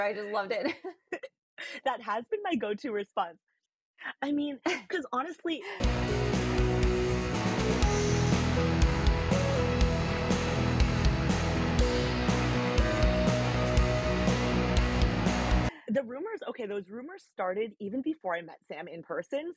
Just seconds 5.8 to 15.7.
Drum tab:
CC |----------------|x---------------|----------------|x---------------|
HH |o-o-o-o-o-o-----|----o---o---o---|o---o---o---o---|----o---o---o---|
SD |----o-------oooo|----o-------o---|----o-------o---|----o-------o--o|
BD |o-----o-o-------|o-------o-o-----|o-------o-o-----|o-------o-o-----|

CC |----------------|
HH |o---o---o---o---|
SD |----o-------o--o|
BD |o-------o-o---o-|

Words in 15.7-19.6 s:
the rumors, okay, those rumors started even before I met Sam in person.